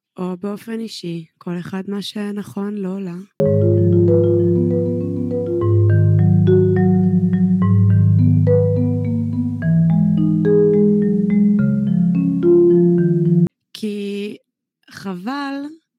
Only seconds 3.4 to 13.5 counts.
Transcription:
X:1
M:7/8
L:1/16
Q:1/4=106
K:G#dor
V:1 name="Marimba"
z4 B2 z8 | z6 F4 z4 | z6 B4 z4 | z6 G4 z4 |
z6 E4 z4 |]
V:2 name="Marimba" clef=bass
G,, E E, E2 E E, B, B B, C B, B E | G,,2 D,2 F,3 z F,2 E,2 F,2 | G,,2 D,2 B,3 z B,2 A,2 B,2 | =E,2 G,2 D3 z G,2 F,2 G,2 |
C,2 E,2 C3 z E,2 D,2 E,2 |]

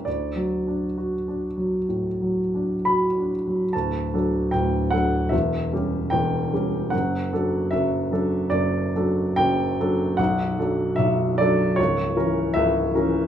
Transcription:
X:1
M:4/4
L:1/8
Q:1/4=75
K:D
V:1 name="Grand piano"
d6 b2 | a2 g f e2 g2 | f2 e2 d2 g2 | f2 e d c2 e2 |]
V:2 name="Grand piano" clef=bass
(3D,, F, D (3F D F, (3A,, F, D (3F D F, | [D,,,D,,] [F,DA] [D,,,D,,] [F,DA] [E,,,E,,] [G,CG] [E,,,E,,] [G,CG] | [F,,,F,,] [F,DA] [F,,,F,,] [F,DA] [F,,,F,,] [F,DA] [F,,,F,,] [F,DA] | [B,,,,B,,,] [F,DA] [B,,,,B,,,] [F,DA] [C,,,C,,] [E,C^A] [C,,,C,,] [E,CA] |]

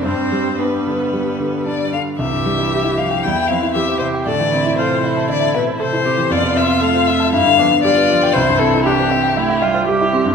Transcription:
X:1
M:4/4
L:1/16
Q:1/4=117
K:C
V:1 name="Violin"
c4 B8 d2 f2 | e6 f2 g2 f2 e2 c2 | d4 c4 d2 B2 c4 | d2 e2 f2 e2 f4 d4 |
c2 A2 G6 z6 |]
V:2 name="Grand piano"
G,,2 G,2 D2 D,2 G,2 D,2 D2 D,2 | C,, G,, G, E G E e g E,, E, C E G c e g | A,, E, C E A c e a e a e c A E C E, | F,, C, C F A c f a G,, D, B, D G B d g |
C,, G,, C E G c e g e g e c G E C G,, |]
V:3 name="Viola"
G,4 G,8- G,2 z2 | G8 E4 G4 | A2 E2 F2 E6 A2 G2 | F8 E2 D2 F4 |
E4 D2 C2 E2 F2 G4 |]
V:4 name="Cello" clef=bass
C4 B,8 z4 | E,6 F,2 G,2 F,2 E,2 C,2 | D,4 C,4 D,2 B,,2 C,4 | B,4 A,4 G,2 F,2 G,2 F,2 |
E,8 A,2 G,2 G,4 |]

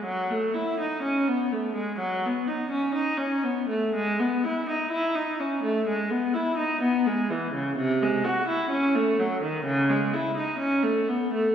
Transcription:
X:1
M:4/4
L:1/16
Q:1/4=63
K:E
V:1 name="Viola"
F, A, E D C B, A, G, F, B, D C D C B, A, | G, B, E D E D C A, G, B, E D B, G, E, C, | [K:C#m] ^B,, G, F E C A, F, D, C, G, E D C A, =B, A, |]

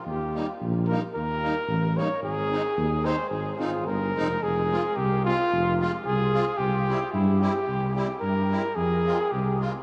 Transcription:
X:1
M:2/4
L:1/8
Q:1/4=110
K:Ab
V:1 name="Trumpet"
G2 z B | B3 d | A3 c | A F B2 |
[K:Fm] A2 G F- | F F A2 | G2 =E G- | G G B2 |
A2 G z |]
V:2 name="Accordion"
z [G,B,E] z [G,B,E] | z [G,B,E] z [G,B,E] | z [A,CE] z [A,CE] | z [A,CE] z [A,CE] |
[K:Fm] z [A,CF] z [A,CF] | z [A,CF] z [A,CF] | z [G,C=E] z [G,CE] | z [G,C=E] z [G,CE] |
z [A,CF] z [A,CF] |]
V:3 name="Tuba" clef=bass
E,,2 B,,,2 | E,,2 =A,,,2 | A,,,2 E,,2 | A,,, A,,, G,,, F,,, |
[K:Fm] F,,,2 C,,2 | F,,,2 C,,2 | C,,2 G,,2 | C,,2 G,,2 |
F,,2 C,,2 |]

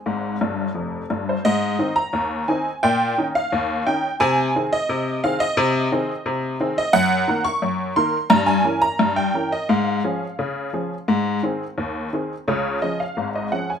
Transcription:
X:1
M:2/4
L:1/16
Q:1/4=87
K:Ab
V:1 name="Honky-tonk piano"
[Aa]6 z c | e3 b3 a2 | g3 f3 g2 | a3 e3 f e- |
e6- e e | [K:Db] g3 d'3 c'2 | b a2 b2 =g2 e | f8- |
f6 z2 | d2 e f2 e g a |]
V:2 name="Honky-tonk piano" clef=bass
[A,,,A,,]2 [G,,,G,,]2 [F,,,F,,]2 [G,,,G,,]2 | A,,2 [E,CE]2 E,,2 [E,CE]2 | B,,2 [E,DE]2 E,,2 [E,DE]2 | C,2 [E,CA]2 C,2 [E,CA]2 |
C,2 [E,CA]2 C,2 [E,CA]2 | [K:Db] G,,2 [E,B,B]2 G,,2 [E,B,B]2 | =G,,2 [=E,DB]2 G,,2 [E,DB]2 | A,,2 [F,DA]2 D,2 [F,DA]2 |
A,,2 [E,CA]2 E,,2 [E,CA]2 | [D,,D,]2 [F,DA]2 [A,,,A,,]2 [F,DA]2 |]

